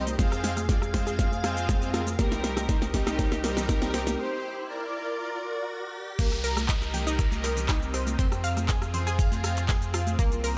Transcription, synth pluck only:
0.19 C4
0.44 F5
0.69 G#4
0.94 C5
1.07 G#4
1.19 F5
1.44 F5
1.69 G#4
1.94 F4
2.19 A#3
2.44 A#4
2.69 D#4
2.94 G4
3.07 D#4
3.19 A#4
3.44 A#4
3.69 D#4
3.94 C4
6.19 A#3 A#4
6.44 A#4 A#5
6.69 D#4 D#5
6.94 G4 G5
7.07 D#4 D#5
7.19 A#4 A#5
7.44 A#4 A#5
7.69 D#4 D#5
7.94 C4 C5
8.19 C4 C5
8.44 F5 F6
8.69 G#4 G#5
8.94 C5 C6
9.07 G#4 G#5
9.19 F5 F6
9.44 F5 F6
9.69 G#4 G#5
9.94 F4 F5
10.19 A#3 A#4
10.44 A#4 A#5

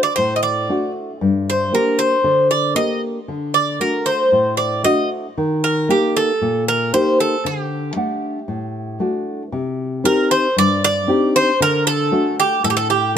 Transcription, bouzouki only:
0.03 D5
0.16 C5
0.36 D#5
0.43 D5
1.50 C5
1.75 A#4
1.99 C5
2.51 D5
2.76 D#5
3.54 D5
3.81 A#4
4.06 C5
4.57 D5
4.84 D#5
5.64 A#4
5.91 G4
6.17 A4
6.68 A#4
6.94 C5
7.20 A4
7.46 G4
10.05 A#4
10.31 C5
10.58 D5
10.84 D5
11.36 C5
11.62 A#4
11.87 A4
12.40 G4
12.64 A4
12.70 G4
12.77 A4
12.90 G4

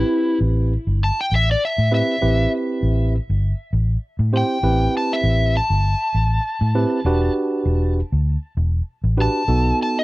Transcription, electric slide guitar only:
Already playing: E4
1.04 A5
1.21 G5
1.35 E5
1.51 D5
1.65 E5
1.95 E5
4.37 G5
4.97 A5
5.13 E5
5.57 A5
9.22 A5
9.83 A5
9.99 D#5

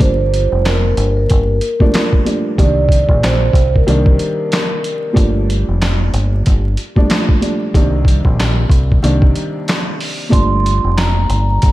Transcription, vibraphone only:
0.01 C5
0.65 A#4
1.17 A#4
2.59 D5
3.23 C5
3.74 A#4
10.33 C6
10.97 A#5
11.49 A#5

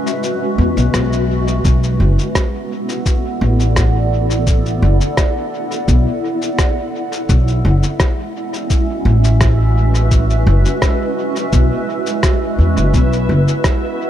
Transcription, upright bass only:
0.58 E2
0.77 B1
0.94 B1
1.65 B1
2.00 F#1
3.41 A1
4.82 F#1
5.88 B1
7.29 B1
7.65 F#1
9.05 A1
10.47 F#1
11.53 B1
12.59 E2
12.77 F#1
12.94 B1
13.29 F#1

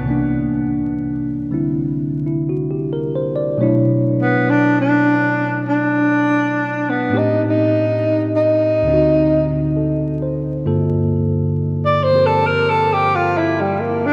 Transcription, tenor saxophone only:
4.22 B3
4.50 D4
4.81 D4
5.69 D4
6.89 B3
7.17 D#4
7.49 D#4
8.36 D#4
11.85 D5
12.04 C5
12.26 A4
12.47 A#4
12.70 A4
12.93 G4
13.15 F4
13.38 E4
13.61 G3
13.80 A#3
14.06 D4

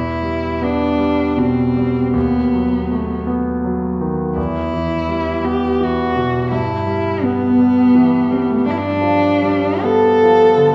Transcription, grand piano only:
Already playing: E2
0.22 G3
0.62 B3
0.98 G3
1.37 B2
1.76 G3
2.14 D#2
2.53 F#3
2.90 A3
3.27 B3
3.64 F#3
4.01 D#3
4.36 E2
4.74 E3
5.08 G3
5.45 B3
5.80 E3
6.16 B2
6.52 G2
6.87 G3
7.24 B3
7.59 G3
7.95 E3
8.30 G3
8.66 G2
9.01 F3
9.42 G3
9.84 B3
10.23 F3
10.56 D3

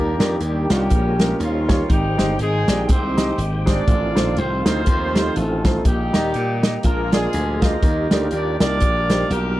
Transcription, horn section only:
Already playing: A#3 D4 G4 A#4
0.43 G3 G4
0.71 G3 C#4 G4
1.41 F3 A#3 C#4 F4
1.90 G3 C4 D#4 G4
2.40 G#3 C4 D#4 G#4
2.89 C4 D#4 G4 C5
3.68 D4 F4 D5
4.37 C4 C5
4.66 C4 D#4 F4 C5
5.36 A3 C4 D#4 A4
5.86 G3 A#3 D#4 G4
6.64 G3 G4
6.84 A#3 D4 F4 A#4
7.14 G#3 D4 F4 G#4
7.63 D#4 G4 A#4 D#5
8.33 D4 D5
8.60 D4 G4 A#4 D5
9.31 A#3 D4 G4 A#4

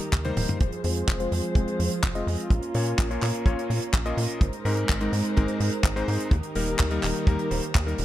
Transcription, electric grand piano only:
0.25 G3 A#3 D#4 C5
0.84 G#3 C4 F4 C5
1.20 G#3 C4 F4 C5
1.56 G#3 C4 F4 C5
2.15 G#3 C4 F4 D#5
2.75 A#2 A#3 C#4 F4 C#5
3.10 A#2 A#3 C#4 F4 C#5
3.46 A#2 A#3 C#4 F4 C#5
4.06 A#2 A#3 C#4 F4 D#5
4.65 G#2 G#3 C4 D#4 A#4
5.01 G#2 G#3 C4 D#4 A#4
5.36 G#2 G#3 C4 D#4 A#4
5.96 G#2 G#3 C4 D#4 C5
6.56 G3 A#3 D#4 A#4
6.91 G3 A#3 D#4 A#4
7.27 G3 A#3 D#4 A#4
7.51 G3 A#3 D#4 C5
7.87 G3 A#3 D#4 A#4

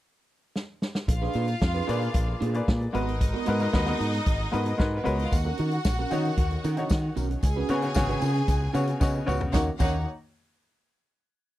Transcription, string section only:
1.08 F4 F5
2.94 D#4 D#5
4.97 B3 B4
5.06 C#4 C#5
5.16 D#4 D#5
5.25 F4 F5
5.33 F#4 F#5
7.42 G#4 G#5
9.53 D#4 C#5 F#5
9.79 D#4 C#5 F#5

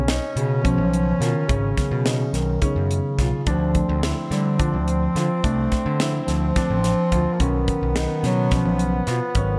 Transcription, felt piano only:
0.08 D#4
0.64 C#4
1.21 F4
1.49 C#4
2.05 D#4
2.62 C#4
3.19 F4
3.47 D4
4.03 E4
4.59 D4
5.16 F4
5.44 D4
6.00 E4
6.56 D4
7.12 F4
7.40 C#4
7.96 D#4
8.52 C#4
9.07 F4
9.36 C#4

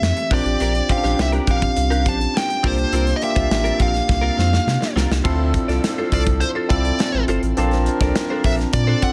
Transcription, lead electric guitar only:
Already playing: E5
0.34 D5
0.92 F5
1.21 E5
1.51 F5
2.08 A5
2.37 G5
2.66 C5
3.16 D#5
3.23 E5
3.82 F5
6.13 D5
6.40 C5
6.69 D5
8.45 E5
8.73 D5
9.03 F#5

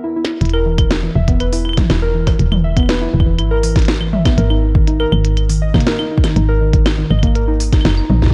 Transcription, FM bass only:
0.41 E1
1.16 E1
1.90 E1
2.39 E1
3.14 E1
3.39 G#1
4.38 G#1
5.12 G#1
6.36 G#1
7.10 G#1
7.85 F#1
8.10 A#1

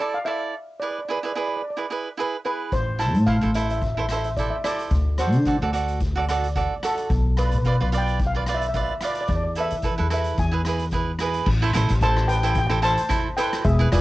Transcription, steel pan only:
0.00 D5
0.14 F5
0.25 E5
0.80 D5
0.91 D5
0.98 D5
1.05 D5
1.10 D5
1.18 D5
1.24 D5
1.32 D5
1.40 D5
1.48 D5
1.56 D5
1.62 D5
1.70 D5
2.46 B4
2.73 C5
3.00 A5
3.27 F5
3.55 E5
3.65 E5
3.71 E5
3.78 E5
3.86 E5
3.95 E5
4.01 E5
4.11 E5
4.17 E5
4.25 E5
4.37 D5
4.50 E5
4.64 D5
5.19 C5
6.85 A4
7.39 B4
7.49 B4
7.58 B4
7.64 B4
7.72 B4
7.81 B4
7.98 G5
8.27 F5
8.54 E5
8.61 E5
8.69 E5
8.74 E5
8.81 E5
8.89 E5
9.05 D5
9.12 D5
9.21 D5
9.28 D5
9.36 D5
9.44 D5
9.60 E5
10.14 E5
10.39 G#5
12.03 C5 A5
12.28 B4 G5
12.36 G5
12.44 G5
12.50 G5
12.58 G5
12.67 G5
12.83 C5 A5
13.37 B4 G5
13.65 G#4 E5
13.92 F4 D5

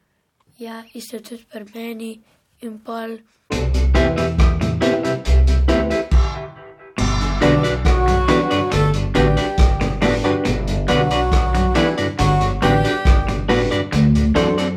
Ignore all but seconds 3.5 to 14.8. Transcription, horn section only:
7.42 D3 D4
7.85 F#3 F#4
8.72 A3 A4
9.15 G3 G4
10.88 F#3 F#4
11.75 E3 E4
12.19 F#3 F#4
12.62 G3 G4

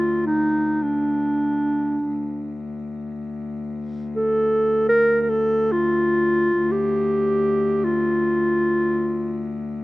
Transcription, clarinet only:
Already playing: F4
0.26 D#4
0.82 D4
4.16 A4
4.89 A#4
5.21 A#4
5.30 A4
5.72 F4
6.71 G4
7.84 F4

